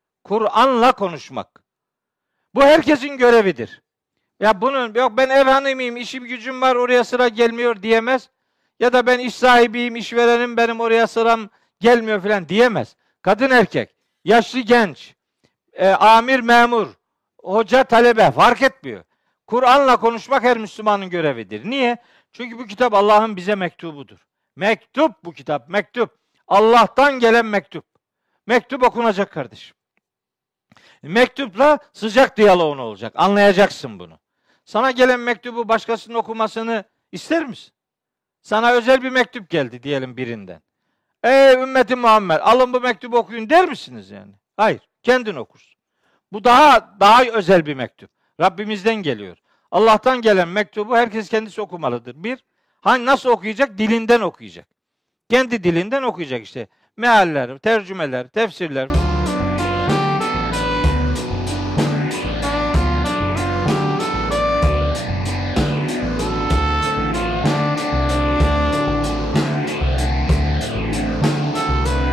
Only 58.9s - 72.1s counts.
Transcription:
<<
  \new Staff \with { instrumentName = "Trumpet" } { \time 6/8 \key b \phrygian \tempo 4. = 63 f'8 d'8 f'8 g'8 a'8 b'8~ | b'8 r2 d'8 | f'8 d'8 f'8 g'8 a'8 d''8~ | d''8 r2 a'8~ |
a'4 f'8 d'8 d'4~ | d'2 r4 | r2 a'8 b'8 | }
  \new Staff \with { instrumentName = "Overdriven electric guitar" } { \time 6/8 \key b \phrygian <b, fis b d' fis' b'>8 <b d' fis' b'>8 <b d' fis' b'>8 <b d' fis' b'>8 <b d' fis' b'>8 <b d' fis' b'>8 | <b, fis b d' fis' b'>8 <b d' fis' b'>8 <b d' fis' b'>8 <b d' fis' b'>8 <b d' fis' b'>8 <b d' fis' b'>8 | <b, fis b d' fis' b'>8 <b d' fis' b'>8 <b d' fis' b'>8 <b d' fis' b'>8 <b d' fis' b'>8 <b d' fis' b'>8 | <b, fis b d' fis' b'>8 <b d' fis' b'>8 <b d' fis' b'>8 <b d' fis' b'>8 <b d' fis' b'>8 <b d' fis' b'>8 |
<d, a, d a c' fis'>8 <d a c' fis'>8 <d a c' fis'>8 <d a c' fis'>8 <d a c' fis'>8 <d a c' fis'>8 | <d, a, d a c' fis'>8 <d a c' fis'>8 <d a c' fis'>8 <d a c' fis'>8 <d a c' fis'>8 <d a c' fis'>8 | <d, a, d a c' fis'>8 <d a c' fis'>8 <d a c' fis'>8 <d a c' fis'>8 <d a c' fis'>8 <d a c' fis'>8 | }
  \new Staff \with { instrumentName = "Picked electric bass" } { \clef bass \time 6/8 \key b \phrygian d,8 r16 fis,,8. d8 r16 a,,8. | d,8 r16 fis,,8. d8 r16 a,,8. | d,8 r16 fis,,8. d8 r16 a,,8. | d,8 r16 fis,,8. d8 r16 a,,8. |
d,8 r16 a,,8. d8 r16 c,8. | d,8 r16 a,,8. d8 r16 c,8. | d,8 r16 a,,8. d8 r16 c,8. | }
  \new DrumStaff \with { instrumentName = "Drums" } \drummode { \time 6/8 <hh bd>8 hh8 hh8 <hh sn>8 hh8 hh8 | <hh bd>8 hh8 hh8 <hh sn>8 hh8 hh8 | <hh bd>8 hh8 hh8 <hh sn>8 hh8 hh8 | <hh bd>8 hh8 hh8 <hh bd sn>8 hh8 hh8 |
<hh bd>8 hh8 hh8 <hh sn>8 hh8 hh8 | <hh bd>8 hh8 hh8 <hh sn>8 hh8 hh8 | <hh bd>8 hh8 hh8 <hh sn>8 hh8 hh8 | }
>>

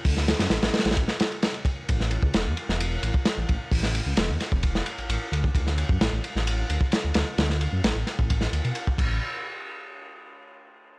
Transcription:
<<
  \new Staff \with { instrumentName = "Detuned saw bass" } { \clef bass \time 4/4 \key d \lydian \tempo 4 = 131 d,8. fis,16 a,,16 a,,16 r16 a,,16 a,,16 r4. r16 | a,,8. cis,16 e,,16 e,16 r16 e,,8. a,,16 r8 a,,16 a,,16 r16 | a,,8. cis,16 e,,16 e,16 r16 e,,8. r16 a,,16 a,,16 r16 d,16 r16 | d,8. fis,16 a,,16 a,,16 r16 a,,8. d,16 r8 d,16 d,16 r16 |
d,8. fis,16 a,,16 a,,16 r16 a,,8. d,16 b,16 r8 a,,8 | r1 | }
  \new DrumStaff \with { instrumentName = "Drums" } \drummode { \time 4/4 <hho bd>16 sn16 <cymr sn>16 <cymr sn>16 <cymr sn>16 <cymr sn>16 <cymr sn>32 <cymr sn>32 <cymr sn>32 <cymr sn>32 <bd cymr>16 sn16 <cymr sn>16 cymr16 <cymr sn>16 cymr16 <bd cymr>8 | <bd cymr>16 sn16 cymr16 bd16 <cymr sn>8 cymr16 sn16 cymr8 cymr16 bd16 <cymr sn>8 <bd cymr>8 | <hho bd>16 sn16 cymr8 <cymr sn>8 <cymr sn>16 bd16 <bd cymr>16 sn16 cymr16 cymr16 cymr8 cymr16 bd16 | <bd cymr>16 sn16 cymr16 bd16 <cymr sn>8 cymr16 sn16 cymr8 cymr16 bd16 <cymr sn>8 <cymr sn>8 |
<cymr sn>16 sn16 cymr8 <cymr sn>8 <cymr sn>16 bd16 <bd cymr>16 sn16 cymr16 cymr16 cymr16 bd16 <cymc bd>8 | r4 r4 r4 r4 | }
>>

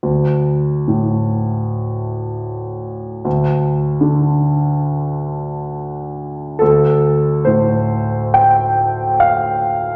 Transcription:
<<
  \new Staff \with { instrumentName = "Grand piano" } { \time 4/4 \key d \minor \tempo 4 = 73 r1 | r1 | a'4 c''4 g''4 f''4 | }
  \new Staff \with { instrumentName = "Grand piano" } { \clef bass \time 4/4 \key d \minor d,4 a,2. | d,4 d2. | d,4 a,2. | }
>>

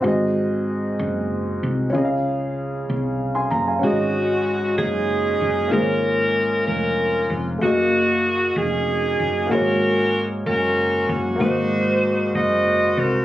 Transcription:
<<
  \new Staff \with { instrumentName = "Upright piano" } { \time 6/8 \key aes \mixolydian \tempo 4. = 63 << { r2. | r2 r16 <aes'' c'''>16 bes''16 <f'' aes''>16~ | <f'' aes''>16 r2 r8. | r2. |
r2. | r2. | r2. | } \\ { <c' ges' aes' ees''>2. | <des' f' aes' ees'' f''>2. | <des' ges' aes' ees''>2. | <bes f' aes' c'' des''>2. |
<a bes ges' aes' ees''>2. | <bes ges' aes' des''>2. | <bes ges' aes' c''>2. | } >> }
  \new Staff \with { instrumentName = "Upright piano" } { \clef bass \time 6/8 \key aes \mixolydian aes,4. r4. | des4. r4. | aes,4. r4. | aes,4. r4. |
r2. | aes,4. r4. | aes,4. r4. | }
  \new Staff \with { instrumentName = "Saxophone section" } { \time 6/8 \key aes \mixolydian << { r2. | r2. | ges'4. aes'4. | bes'4. bes'4 r8 |
ges'4. aes'4. | bes'4. bes'4 r8 | c''4. ees''4 bes'8 | } \\ { r2. | r2. | <des' ees'>4. <des' ees'>4. | <des' f'>4. <des' f'>4. |
<bes ees'>4. <des' ees'>4. | <des' ges'>4. <des' ges'>4. | <ees' ges'>4. <ges' c''>4. | } >> }
  \new Staff \with { instrumentName = "Fingered electric bass" } { \clef bass \time 6/8 \key aes \mixolydian aes,,4. ges,,4 c,8 | des,4. c,4 ges,,8 | aes,,4. ges,,4 ges,,8 | aes,,4. f,,4 f,,8 |
ges,,4. f,,4 ges,,8 | aes,,4. ges,,4 ges,,8 | aes,,4. ges,,4 c,8 | }
>>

